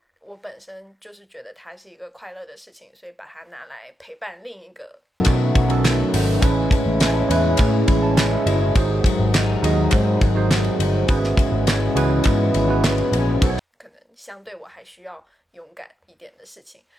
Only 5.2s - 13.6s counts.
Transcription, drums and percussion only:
5.25 kick loud
5.25 clap medium
5.25 ride medium
5.55 kick medium
5.55 ride medium
5.70 ride soft
5.85 snare loud
5.85 clap medium
5.85 ride medium
6.14 open hi-hat medium
6.14 ride medium
6.42 kick loud
6.42 hi-hat pedal medium
6.42 ride medium
6.71 kick loud
6.71 ride medium
7.00 snare medium
7.00 clap medium
7.00 ride medium
7.31 ride medium
7.57 kick loud
7.57 clap medium
7.57 ride medium
7.88 kick medium
7.88 ride medium
8.18 snare loud
8.18 clap medium
8.18 ride medium
8.47 ride medium
8.75 kick loud
8.75 ride medium
9.04 kick medium
9.04 ride medium
9.34 snare loud
9.34 clap medium
9.34 ride medium
9.64 ride medium
9.91 kick loud
9.91 clap medium
9.91 ride medium
10.21 kick medium
10.21 ride medium
10.51 snare loud
10.51 clap medium
10.51 ride medium
10.64 ride soft
10.80 ride medium
11.08 kick loud
11.08 ride medium
11.24 snare soft
11.37 kick loud
11.37 ride medium
11.67 snare loud
11.67 clap medium
11.67 ride medium
11.97 ride medium
12.24 kick loud
12.24 clap medium
12.24 ride medium
12.54 ride medium
12.84 snare loud
12.84 clap medium
12.84 ride medium
12.98 ride soft
13.13 ride medium
13.42 kick loud
13.42 ride medium

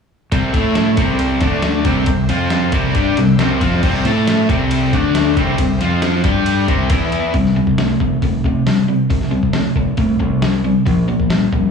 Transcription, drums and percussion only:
0.32 kick loud
0.32 ride medium
0.54 kick medium
0.54 ride medium
0.75 snare loud
0.75 ride medium
0.97 kick loud
0.97 ride medium
1.19 ride medium
1.41 kick loud
1.41 snare soft
1.41 ride medium
1.62 snare loud
1.62 ride medium
1.85 kick loud
1.85 ride medium
2.06 kick loud
2.06 ride loud
2.29 ride medium
2.50 snare loud
2.50 ride medium
2.72 kick loud
2.72 ride medium
2.95 kick loud
2.95 ride medium
3.17 snare soft
3.17 ride medium
3.39 snare loud
3.39 ride medium
3.61 kick loud
3.61 ride medium
3.72 snare soft
3.83 kick loud
3.83 crash medium
4.05 ride medium
4.27 snare loud
4.27 ride medium
4.49 kick loud
4.49 ride medium
4.71 ride loud
4.93 kick loud
4.93 snare soft
4.93 ride medium
5.15 snare loud
5.15 ride loud
5.37 kick loud
5.37 ride medium
5.58 kick medium
5.58 ride loud
5.81 ride medium
6.02 snare loud
6.02 ride medium
6.24 kick loud
6.24 ride medium
6.46 ride medium
6.68 kick medium
6.68 ride medium
6.90 kick loud
6.90 ride loud
7.12 ride medium
7.34 kick loud
7.34 open hi-hat soft
7.45 snare soft
7.67 kick medium
7.78 snare loud
7.78 open hi-hat soft
8.00 kick medium
8.22 kick medium
8.22 open hi-hat soft
8.44 kick medium
8.67 snare loud
8.67 open hi-hat medium
9.10 kick loud
9.10 open hi-hat medium
9.21 snare soft
9.43 kick medium
9.53 snare loud
9.53 open hi-hat soft
9.76 kick medium
9.97 kick loud
9.97 open hi-hat soft
10.20 kick medium
10.42 snare loud
10.42 open hi-hat soft
10.87 kick medium
10.87 open hi-hat soft
11.20 kick medium
11.30 snare loud
11.30 open hi-hat soft
11.53 kick medium

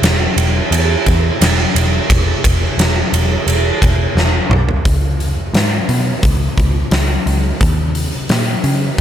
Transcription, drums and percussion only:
0.03 snare loud
0.03 ride loud
0.38 ride medium
0.72 ride loud
1.06 kick medium
1.06 ride medium
1.42 snare loud
1.42 ride loud
1.76 ride medium
2.10 kick loud
2.10 ride loud
2.44 kick medium
2.44 ride medium
2.79 snare loud
2.79 ride loud
3.14 ride medium
3.48 ride medium
3.82 kick medium
3.82 ride medium
4.17 snare medium
4.51 mid tom medium
4.69 floor tom medium
4.85 kick loud
4.85 open hi-hat medium
5.20 open hi-hat medium
5.54 snare loud
5.54 open hi-hat medium
5.89 open hi-hat medium
6.23 kick loud
6.23 open hi-hat medium
6.57 kick medium
6.57 open hi-hat soft
6.91 snare loud
6.91 open hi-hat medium
7.27 open hi-hat medium
7.61 kick loud
7.61 open hi-hat medium
7.95 open hi-hat medium
8.29 snare loud
8.29 open hi-hat medium
8.64 open hi-hat medium

